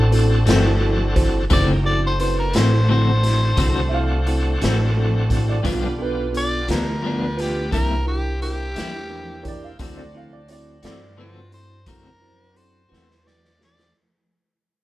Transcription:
Already playing: A1 C4 D4 F#4 A4
0.12 C4 E4 F#4 A4, closed hi-hat
0.46 G1 A3 C4 E4 F#4 A4, snare, closed hi-hat
0.80 C4 E4 F#4 A4
1.16 C4 E4 F#4 C5, kick, closed hi-hat
1.50 F#1 D3 A3 A#3 C4 C#4 D#4 E4 F#4 G4 C5 D5, kick, closed hi-hat
1.83 A3 C4 D4 E4 F#4 A4 D5
2.07 C5
2.20 C4 E4 F#4 B4 C5, closed hi-hat
2.39 A#4
2.54 A1 C4 E4 F#4 A4 C5, snare, closed hi-hat
2.58 A3
2.89 D3 A3 C4 E4 F#4 A4 C5
3.23 C4 E4 F#4 A4, snare, closed hi-hat
3.57 C2 D3 A3 C4 E4 F#4 A4, kick, closed hi-hat
3.89 C4 E4 F#4 A4 E5
3.94 F5
4.27 C4 E4 F#4 A4, closed hi-hat
4.61 A1 A3 C4 E4 F#4 A4, snare, closed hi-hat
4.97 C4 E4 F#4 A4
5.30 C4 E4 F#4 A4, kick, closed hi-hat
5.49 D5
5.62 B1 G2 F3 B3 D4 F4 G4 A4, kick, closed hi-hat
5.66 B3 D4
5.99 B3 D4 F4 A4 B4
6.32 B3 D4 F4 A4, closed hi-hat
6.37 D5
6.68 D2 F3 B3 D4 F4 G4 A#4, snare, closed hi-hat
7.02 G2 F3 B3 D4 F4 A4
7.37 B3 D4 F4 G4 B4, closed hi-hat
7.41 snare
7.71 C2 C3 G3 A#3 C4 D4 E4 G4 A#4, kick, closed hi-hat
8.06 D4 E4 G4 A#4
8.41 D4 E4 G4 A#4, closed hi-hat
8.75 E2 G3 A#3 D4 E4 G4 A#4, snare, closed hi-hat
9.09 D4 E4 G4 A#4
9.43 D4 E4 G4 A#4 C#5, kick, closed hi-hat
9.48 D5
9.64 F5
9.79 D2 D3 F#3 A3 C4 D4 E4 F#4 A4 D5, kick, closed hi-hat
9.97 D5
10.14 C4 E4 F#4 A4 F5
10.33 D5
10.48 C4 E4 F#4 A4 C#5, closed hi-hat
10.52 D5
10.83 G2 A3 C4 E4 F#4 A4 D5, snare, closed hi-hat
11.17 D3 A3 C4 E4 F4 F#4 B4
11.52 C4 E4 F#4 A4 C5, closed hi-hat
11.86 F#2 D3 A3 C4 E4 F#4 A4 A#4, kick, closed hi-hat
12.21 C4 E4 F#4 C5
12.54 C4 E4 F#4 A4 C5, closed hi-hat
12.89 E2 A3 C4 E4 F#4 B4
12.93 snare
13.11 snare
13.23 C4 E4 F#4 B4, snare
13.27 D5
13.45 snare
13.58 C4 E4 F#4 A4, snare
13.64 D5
13.79 snare

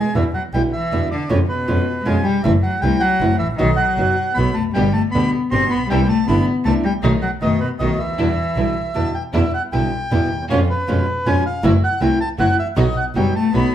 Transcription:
Already playing: G#3 G#5
0.14 E2 B2 D3 E3 G3 B3 E4 E5
0.34 F#3 F#5
0.53 B1 B2 D3 G3 B3 E4 G5
0.72 E3 E5
0.92 E2 B2 D3 G3 B3 E4
1.11 D3 D5
1.29 F2 B2 C#3 F3 G#3 C#4 F4 C#5
1.47 B2 B4
1.67 F2 B2 F3 G#3 C#4 F4
2.04 F2 B2 F3 G#3 C#4 F4 G#5
2.23 G3 G5
2.43 F#1 E3 A3 C4 E4 E5
2.62 F#3 F#5
2.81 C2 E3 G3 A3 C4 E4 G5
3.00 F#3 F#5
3.21 F#1 E3 A3 C4 E4
3.38 A1 E3 E5
3.57 B1 B2 D#3 F#3 B3 D#4 F#4 D#5
3.76 F#3 F#5
3.97 F#1 B2 F#3 B3 D#4 F#4
4.34 B1 B2 F#3 B3 D#4 F#4 B5
4.53 F1 A3 A5
4.73 G1 B2 D3 G3 B3 D4 G4 G5
4.93 A3 A5
5.11 D2 B2 D3 G3 B3 D4 G4 B5
5.50 G1 B2 D3 G3 B3 C4 D4 G4 C6
5.70 A#1 B3 B5
5.88 C2 C3 E3 G3 C4 D4 E4 G5
6.08 A3 A5
6.27 G1 C3 E3 G3 B3 C4 D4 E4 B5
6.64 C2 C3 E3 G3 A3 C4 D4 E4 A5
6.84 G3 G5
7.03 B1 B2 D#3 A3 B3 D#4 F#4 D#5
7.22 F#3 F#5
7.41 F#1 B2 D#3 A3 B3 D#4 F#4 D#5
7.60 B2 B4
7.79 B1 B2 D#3 A3 B3 D#4 F#4 D#5
7.99 D2 E3 E5
8.18 E2 B2 D3 G3 B3 D4 E4
8.56 B1 B2 D3 G3 B3 D4 E4
8.94 E2 B2 D3 G3 B3 D4 E4 A5
9.14 G5
9.33 E2 B2 D3 G3 B3 D4 E4 E5
9.54 F#5
9.72 B1 B2 D3 G3 B3 D4 E4 G5
10.11 E2 B2 D3 G3 B3 D4 E4
10.31 D#2
10.49 F2 B2 F3 G#3 B3 C#4 F4 C#5
10.70 B4
10.88 F2 B2 F3 G#3 B3 C#4 F4
11.26 F2 B2 F3 G#3 B3 C#4 F4 G#5
11.46 F5
11.63 F#1 E3 A3 C4 E4 F#4 E5
11.84 F#5
12.00 C2 E3 A3 C4 E4 F#4 G5
12.21 A5
12.38 F#1 E3 A3 C4 E4 F#4 F#5
12.59 E5
12.76 B1 B2 F#3 B3 D#4 F#4 D#5
12.97 F#5
13.15 F#1 B2 F#3 G3 B3 D#4 F#4 G5
13.35 A3 A5
13.53 B1 B2 F#3 B3 D#4 F#4 B5

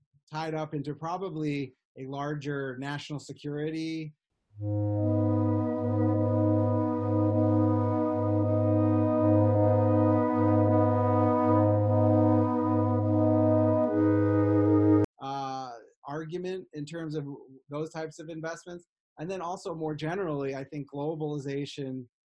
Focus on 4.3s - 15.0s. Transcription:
4.53 G#2
4.93 B3 D#4 D#5
5.76 G#2
6.13 B3 D#4 D#5
6.92 G#2
7.31 B3 D#4 D#5
8.06 G#2
8.43 B3 D#4 D#5
9.18 G#2
9.55 B3 D#4 D#5
10.31 G#2
10.65 D#4 D#5
10.69 B3
11.40 G#2
11.78 B3 D#4 D#5
12.56 G#2
13.00 B3 D#4 D#5
13.87 G#2 D#4 G#4 B4
14.67 A#4

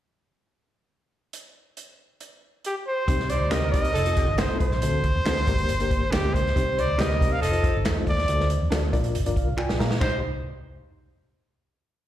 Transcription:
1.33 closed hi-hat
1.77 closed hi-hat
2.21 closed hi-hat
2.65 G4, closed hi-hat
2.88 C5
3.07 C2 C3 C4 D#4 G4 C5, kick, closed hi-hat
3.20 snare
3.30 G3 D#4 C5 D5, closed hi-hat
3.40 D2
3.51 D2 G3 C4 D#4 G4 A#4 C5 D#5, finger snap, snare, closed hi-hat
3.72 C2 C4 D#4 G4 C5 D#5, kick, closed hi-hat
3.85 closed hi-hat
3.94 F1 F3 D#4 A4, closed hi-hat
4.06 C4 D#4 F4 A4, closed hi-hat
4.17 kick, closed hi-hat
4.28 G1
4.38 D#4 A4 C5, finger snap, snare, closed hi-hat
4.50 C4 D#4 F4 A4
4.60 C2 C5, kick, closed hi-hat
4.71 A#1, snare
4.82 D2 D3 C4 D4 F#4 A4, closed hi-hat
5.04 kick, closed hi-hat
5.15 E2
5.25 D2 C4 D4 F#4 A4 C5, finger snap, snare, closed hi-hat
5.47 G1 G2 A#3 D4 G4 A#4, kick, closed hi-hat
5.58 closed hi-hat
5.68 G1, closed hi-hat
5.80 A#3 D4 G4 A#4, closed hi-hat
5.91 kick, closed hi-hat
6.01 G#1
6.12 D2 D4 G4 A#4, finger snap, snare, closed hi-hat
6.24 A#3 D4 G4 A#4
6.34 C#2 C5, kick, closed hi-hat
6.46 snare
6.56 C2 C3 C4 D#4 G4 C5, kick, closed hi-hat
6.76 G3 D#4 C5 D5, closed hi-hat
6.88 D2
6.98 D2 G3 C4 D#4 G4 A#4 C5 D#5, finger snap, snare, closed hi-hat
7.20 C2 C4 D#4 G4 C5, kick, closed hi-hat
7.32 F5
7.42 F1 F3 D#4 A4 D#5, closed hi-hat
7.52 D#4 F4 A4 C5, closed hi-hat
7.64 kick, closed hi-hat
7.75 G1
7.85 E2 D#4 A4 C5, finger snap, snare, closed hi-hat
7.96 D#4 F4 A4 C5
8.07 D#2 D5, kick, open hi-hat
8.18 snare
8.28 D2 D3 D4 F#4 A4 C5, closed hi-hat
8.40 snare
8.50 closed hi-hat
8.62 E2
8.70 D2 D4 F#4 A4 C5 D5, finger snap, snare, closed hi-hat
8.93 A#1 A#2 D4 F4 A#4 D5, kick, closed hi-hat
9.04 closed hi-hat
9.15 F1, closed hi-hat
9.26 G1 D4 F4 A#4 D5, closed hi-hat
9.36 F5, kick, closed hi-hat
9.48 C2
9.57 F4 A#4 D5 G5 G#5, finger snap, muted fingered electric bass stroke
9.69 A#1, snare
9.79 A#2 F5 A#5, snare
9.91 snare
10.00 C2 G3 D#4 G4 C5 D#5, finger snap, kick, crash

